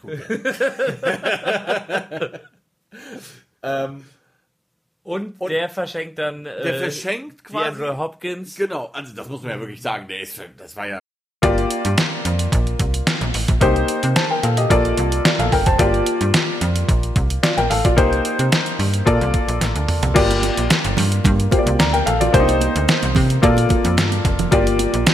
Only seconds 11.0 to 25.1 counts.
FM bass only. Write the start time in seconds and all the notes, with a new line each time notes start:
11.43 G1
11.85 G2
12.25 F2
12.53 A#1
12.80 C2
13.21 A#1
13.34 A1
13.49 A#1
13.61 C2
14.04 C3
14.43 A#2
14.70 A#1
14.98 C2
15.39 A#1
15.52 G1
15.67 F1
15.79 G1
16.21 G2
16.61 F2
16.89 A#1
17.16 C2
17.58 A#1
17.70 A1
17.85 A#1
17.98 C2
18.39 C3
18.79 G2
19.07 A#2
19.21 C2
19.48 A#1
19.61 A1
19.76 D2
20.03 C2
20.16 G1
20.58 A#1
20.85 G1
20.97 G2
21.25 G2
21.66 C2
21.79 D2
22.07 A#1
22.34 C2
22.76 D2
23.03 C2
23.16 C3
23.43 A#2
23.85 F2
23.98 G2
24.25 F1
24.52 G1
24.94 A#1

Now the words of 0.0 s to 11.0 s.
gucken. ähm, und, Und, der verschenkt dann. Äh, der verschenkt quasi. Andrew Hopkins. Genau, also das muss man ja wirklich sagen. Der ist, das war ja